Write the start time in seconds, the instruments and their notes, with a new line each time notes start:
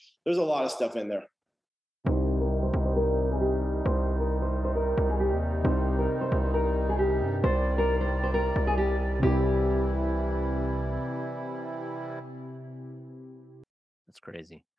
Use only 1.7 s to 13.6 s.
2.05 808-style bass C2, synth keys C3 C4 D#4 G4, accordion C3 D#3 G3 D#4, nylon-string guitar C5
2.41 nylon-string guitar A#4
2.63 nylon-string guitar C5
2.74 808-style bass C2
2.85 nylon-string guitar C5
2.96 nylon-string guitar A#4
3.31 nylon-string guitar G#4
3.41 nylon-string guitar G4
3.86 808-style bass C2, nylon-string guitar C5
4.20 nylon-string guitar A#4
4.42 nylon-string guitar C5
4.65 nylon-string guitar C5
4.75 nylon-string guitar A#4
4.98 808-style bass C2
5.09 nylon-string guitar G#4
5.20 nylon-string guitar G4
5.32 808-style bass D#2
5.63 808-style bass C2, synth keys C3 C4 D#4 G4, nylon-string guitar C5
5.99 nylon-string guitar A#4
6.21 nylon-string guitar C5
6.32 808-style bass C2
6.44 nylon-string guitar C5
6.54 nylon-string guitar A#4
6.89 nylon-string guitar G#4
6.99 nylon-string guitar G4
7.21 808-style bass G2
7.44 808-style bass C2, nylon-string guitar C5, accordion D5
7.78 nylon-string guitar A#4
8.01 nylon-string guitar C5
8.23 nylon-string guitar C5
8.34 nylon-string guitar A#4
8.56 808-style bass C2
8.67 nylon-string guitar G#4
8.78 nylon-string guitar G4
9.19 808-style bass C2, synth keys C3 C4, accordion C3 E3 G3 E4, nylon-string guitar G4
9.24 synth keys E4 G4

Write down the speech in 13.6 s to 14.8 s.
That's crazy.